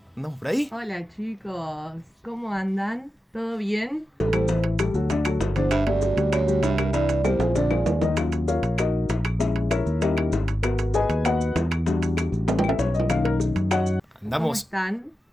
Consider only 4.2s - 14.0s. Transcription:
Already playing: A1
4.26 C#2 A4
4.33 E2 G3 G4 A4 C5, high bongo, high timbale, claves, maracas
4.48 E3 E4 E5, high bongo, maracas
4.64 high bongo, high timbale
4.79 G3 G4 A4, high bongo, high timbale, claves, maracas
4.94 D2 F#3 F#4 A4, high bongo, maracas
5.10 D3 D4 D5, high bongo, high timbale, maracas
5.25 F#3 F#4 A4, high bongo, high timbale, claves, maracas
5.40 G1, high bongo, low bongo, low timbale, maracas
5.56 E2 D3 D4 C5 D5, high timbale, maracas
5.71 G2 E5, high bongo, high timbale, claves, maracas
5.86 F#2 A3 F#4 G4 D5, high bongo, high timbale
6.01 high bongo, maracas
6.17 D2 G3 F#4 G4, high bongo, high timbale, maracas
6.32 F#2 C#5, high bongo, high timbale, claves, maracas
6.48 G3 F#4 G4, maracas
6.62 C2 G2 E5, high bongo, low bongo, high timbale, maracas
6.78 G3 G4 A#4, high bongo, high timbale, claves, maracas
6.93 G2 E3 E4 D5 E5, high bongo, maracas
7.09 high bongo, high timbale, maracas
7.24 E2 G3 G4 A#4 C5, high bongo, high timbale, claves, maracas
7.39 A#1 F3 F4 G#4, high bongo, high timbale, maracas
7.55 F2 D3 D4 D5, high bongo, maracas
7.71 F3 F4 G#4, low bongo, low timbale, claves
7.86 D#2, low bongo, low timbale, maracas
8.01 D#3 D#4 D#5, low bongo, low timbale, maracas
8.17 F#3 C#4 F4, high bongo, high timbale, claves, maracas
8.32 high bongo, high timbale, maracas
8.48 F4 A#4 C#5 F5, high bongo, maracas
8.62 A#1, high bongo, high timbale, maracas
8.78 D#4 F#4 A#4 D#5, high bongo, high timbale, claves, maracas
9.09 A#1, high bongo, low bongo, high timbale, maracas
9.25 high bongo, high timbale, claves, maracas
9.39 G#3 C#4 E4, high bongo, maracas
9.55 high bongo, high timbale
9.71 E4 A#4 C#5 E5, high bongo, high timbale, claves, maracas
9.86 D#2, high bongo, maracas
10.01 G3 C#4 D#4 E4 G4 A#4 D#5, high bongo, high timbale, maracas
10.17 high bongo, high timbale, claves
10.32 G#1, high bongo, low bongo, maracas
10.48 high timbale, maracas
10.63 B3 F#4 A#4, high bongo, high timbale, claves, maracas
10.79 high bongo, high timbale, maracas
10.94 G#4 B4 D#5 G#5, high bongo, maracas
11.09 D#2, high bongo, high timbale, maracas
11.25 A#3 B3 F#4 B4 D#5 F#5, high bongo, high timbale, claves, maracas
11.41 maracas
11.55 E2, high bongo, low bongo, high timbale, low timbale, maracas
11.71 high bongo, high timbale, claves, maracas
11.86 G3 D4 F#4, high bongo, maracas
12.02 high bongo, high timbale, maracas
12.17 high bongo, high timbale, claves, maracas
12.32 A1, high bongo, maracas
12.48 G3 B3 C#4, high bongo, high timbale, maracas
12.59 G5, low timbale
12.64 high bongo, claves
12.68 E5, high timbale
12.79 B1 C#5, high bongo, low bongo, maracas
12.94 D#5, maracas
13.00 low timbale
13.09 D#3 A#3 C#4 D#4 F5, high bongo, high timbale, claves, maracas
13.25 A#4, high bongo, high timbale
13.40 high bongo, maracas
13.56 F#2, high bongo, high timbale, maracas
13.71 F#4 C#5 D#5 F#5, high bongo, high timbale, claves, maracas
13.86 maracas

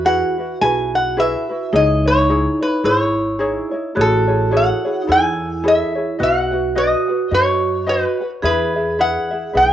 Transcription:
Already playing: E2 F#4
0.05 E4 F#4 G#4 B4 F#5
0.38 E4 F#4 B4
0.61 B1 E4 F#4 G#4 B4 G#5
0.95 F#5
1.17 E4 F#4 G#4 B4 E5
1.49 E4 F#4 B4
1.73 C#2 D#4 E4 G#4 C#5 D#5
2.05 D#4 E4 C#5
2.29 D#4 E4 G#4 C#5
2.61 D#4 E4 B4 C#5
2.84 G#1 E4 G#4 C#5
3.39 D#4 E4 G#4 C#5
3.71 D#4 E4 C#5
3.95 A1 E4 F#4 G#4 A4 C#5
4.01 A4
4.28 E4 G#4 C#5
4.51 E4 G#4 A4 C#5
4.57 F#5
4.85 E4 G#4 C#5
5.02 D#4
5.07 E2 E4 G#4 A4 C#5
5.12 G#5
5.64 E4 G#4 A4 C#5
5.68 E5
5.95 E4 G#4 C#5
6.18 B1 F#4 B4 D#5 F#5
6.23 F#5
6.51 F#4 B4 F#5
6.75 F#4 B4 D#5 F#5
7.08 F#4 B4 F#5
7.31 F#2 F#4 B4 C#5 D#5 F#5
7.87 F#4 B4 D#5 F#5
8.21 F#4 B4 F#5
8.42 E2 E4 G#4 B4 E5
8.76 E4 G#4 E5
8.99 E4 G#4 B4 E5 F#5
9.31 E4 G#4 E5
9.53 B1 E4 G#4 B4 E5 G#5

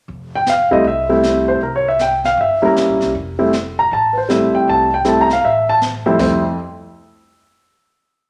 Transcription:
0.08 F1, brush sweep
0.35 G5
0.46 F5, snare, hi-hat pedal
0.71 G3 A3 C4 E4 D#5, kick
0.84 C2 E5, brush sweep
1.09 G3 A3 C4 E4
1.23 snare, hi-hat pedal
1.48 C5
1.61 C2 A#4, brush sweep
1.76 C#5
1.88 E5
1.99 G5, snare, hi-hat pedal
2.24 F5, snare
2.37 G1 E5, brush sweep
2.62 G3 A#3 C#4 E4 A#4
2.76 snare, hi-hat pedal
2.88 A#1
3.01 C2, snare
3.15 F1, brush sweep
3.39 G3 A3 C4 E4
3.53 snare, hi-hat pedal
3.79 A#5
3.91 A1 A5, brush sweep
4.13 B4
4.18 C5
4.29 G3 A3 C4 E4 E5, snare, hi-hat pedal
4.54 G5, muted upright bass stroke
4.67 C2 A5, brush sweep
4.94 G5
5.05 G3 A3 C4 E4, snare, hi-hat pedal
5.09 A5
5.21 A#5
5.30 F5, snare
5.43 A1 E5, brush sweep
5.69 A5
5.82 snare, hi-hat pedal
6.06 F2 G3 A3 C4 E4
6.19 F1 G3 A3 C4 E4 C5, kick, snare, crash

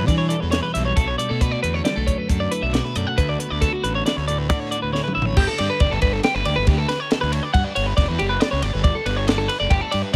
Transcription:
Already playing: E2 B2 E3 G3 G4
0.07 E3 D4 D5, kick, snare, closed hi-hat
0.18 C#5
0.29 A4 D5, closed hi-hat
0.40 E2 B4
0.51 E2 E4 C#5, snare, closed hi-hat
0.63 G4 B4
0.74 B1 G3 E5, snare, closed hi-hat
0.85 C#5
0.96 B1 B2 F#4 A4, kick, closed hi-hat
1.08 C#5
1.18 G3 D5, closed hi-hat
1.29 B2 A3 A4
1.41 F#4 B4, kick, closed hi-hat
1.52 D5
1.62 E2 D3 B4, closed hi-hat
1.74 C#5
1.84 G3 D5, snare, closed hi-hat
1.96 B1 A3 A4
2.07 F#2 C#5, kick, closed hi-hat
2.18 B4
2.29 F#2 D4 A4, kick, closed hi-hat
2.40 D5
2.51 E4 B4, closed hi-hat
2.61 B1 F#4 E5
2.73 B2 F#4 D5, snare, closed hi-hat
2.85 B4
2.95 F#2 A3 D5, closed hi-hat
3.07 F#5
3.17 D2 F#4 B4, kick, closed hi-hat
3.29 D5
3.39 B3 B4, closed hi-hat
3.51 D2 D5
3.61 F#4 A4, kick, snare, closed hi-hat
3.73 F#4
3.84 A1 D3 B4, closed hi-hat
3.95 C#5
4.06 B3 D5, snare, closed hi-hat
4.17 D2 C#5
4.28 A2 D5, closed hi-hat
4.38 B4
4.49 D3 D4 D5, kick, closed hi-hat
4.60 C#5
4.71 F#4 D5, closed hi-hat
4.82 D2 B4
4.92 D2 E4 C#5, snare
5.04 B4
5.08 mid tom
5.15 A1 B3 E5
5.22 C#5, floor tom
5.37 G1 G4, kick, crash
5.47 A4
5.58 G2 D5, snare, ride
5.70 B4
5.80 F#1 D5, kick, ride
5.91 G1 A4
6.02 G1 B4, kick, ride
6.13 A4
6.23 G4, snare, ride
6.35 G1 B4
6.45 D2 D5, ride
6.56 G1 B4
6.67 D2 G4, kick, snare, ride
6.78 A4
6.89 B4, snare, ride
7.00 C#5
7.11 A4, snare, ride
7.21 D2 B4
7.32 C#5, ride
7.43 D5
7.54 G2 F#5, kick, ride
7.64 D5
7.75 G1 C#5, ride
7.87 B4
7.97 F#1 D5, kick, snare, ride
8.08 E2 B4
8.19 F#1 G4, ride
8.29 B4
8.40 D5, snare, ride
8.51 C#2 C#5
8.62 G1 D5, ride
8.73 G1 B4
8.84 D5, kick, ride
8.95 A4
9.06 G1 B4, ride
9.16 C#5
9.28 D5, snare, ride
9.38 A4
9.48 B4, ride
9.60 F#1 D5
9.70 G1 G4, kick, ride
9.81 A4
9.91 G2 D5, ride
10.02 B4

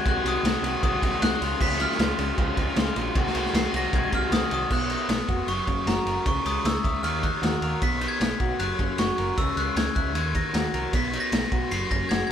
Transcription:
0.05 C2 C3 D#3 G#3 C4 F#4 F#6, kick, ride
0.24 C2 C3 D#3 G#3 C4 F#4 D#6, ride
0.43 C2 C3 D#3 G#3 C4 F#4, snare, ride
0.62 C2 C3 D#3 G#3 C4 F#4, ride
0.82 C2 C3 D#3 G#3 C4 F#4 D#6, kick, ride
1.02 C2 C3 D#3 G#3 C4 F#4, kick, ride
1.21 C2 C3 D#3 G#3 C4 F#4 F#6, snare, ride
1.41 C#2 C#3 F3 G#3 C4 F4, ride
1.61 C#2 C#3 F3 G#3 C4 F4 B6, kick, crash
1.72 snare
1.80 C#3 F3 G#3 C4 F4 F6, ride
1.91 snare
1.98 C#2 C#3 F3 G#3 C4 F4, snare, ride
2.18 C#2 C#3 F3 G#3 C4 F4, ride
2.38 C#2 C#3 F3 G#3 C4 F4, kick, ride
2.57 C#2 C#3 F3 G#3 C4 F4, kick, ride
2.76 C#2 C#3 F3 G#3 C4 F4, snare, ride
2.96 A#1 C#3 F3 G#3 C4 F4, ride
3.15 C2 C3 D#3 G#3 C4 F#4, kick, ride
3.26 snare
3.34 C2 C3 D#3 G#3 C4 F#4, ride
3.46 snare
3.53 C2 C3 D#3 G#3 C4 F#4 C7, snare, ride
3.73 C2 C3 D#3 G#3 C4 F#4 A#6, ride
3.92 C2 C3 D#3 G#3 C4 F#4 G#6, kick, ride
4.12 C2 C3 D#3 G#3 C4 F#4 F6, kick, ride
4.31 C2 C3 D#3 G#3 C4 F#4 D#6, snare, ride
4.51 C2 C3 D#3 G#3 C4 F#4 D#6, ride
4.71 B1 B3 F#6, kick, crash
4.90 D#4, ride
4.97 D#6
5.09 B1 B3, snare, ride
5.28 F1 F#4, kick, ride
5.47 F#1 F#3 C#6, ride
5.67 F#1 C#4, kick, ride
5.86 F#1 F#4 A#5, snare, ride
6.05 F#1 A#4, ride
6.26 C#2 C#3 C#6, kick, ride
6.45 C#2 G#3 D#6, ride
6.64 C#2 G#3 E6, snare, ride
6.84 C#2 E4 D#6, kick, ride
7.03 D#2 D#3 F6, ride
7.23 D#4 F#6, kick, ride
7.42 D#2 F#4, snare, ride
7.61 D#2 A#4, ride
7.82 B1 B3 B6, kick, ride
8.01 D#4, ride
8.08 G#6
8.20 B1 B3, snare, ride
8.40 B1 F#4, kick, ride
8.59 F#1 F#3 F#6, ride
8.79 F#1 C#4, kick, ride
8.98 F#1 F#4 C#6, snare, ride
9.18 F#1 A#4, ride
9.37 C#2 C#3 E6, kick, ride
9.56 C#2 G#3 F#6, ride
9.76 C#2 G#3 G#6, snare, ride
9.95 C#2 E4 F#6, kick, ride
10.15 D#2 D#3 G#6, ride
10.35 D#4 A#6, kick, ride
10.54 D#2 F#4, snare, ride
10.73 C2 A#4, ride
10.93 B1 B3 B6, kick, ride
11.13 D#4, ride
11.20 A#6
11.32 B1 B3, snare, ride
11.52 B1 F#4, kick, ride
11.71 F#1 F#3 C7, ride
11.90 F#1 C#4 A#6, kick, ride
12.09 F#1 F#4 G#6, snare, ride
12.27 G#6

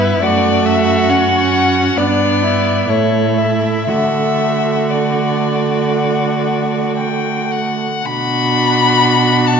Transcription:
Already playing: G2 B3 E4 B4
0.22 F#2 A3 F#4 D5
0.66 E5
1.09 C#4 F#5
1.97 G2 B3 D4 D5
2.43 E4
2.89 A2 A3 E4 C#5
3.38 E5
3.87 D3 A3 F#4 E5
4.90 D5
6.96 G5
7.52 F#5
8.05 B2 D4 F#4 B5
9.47 A5

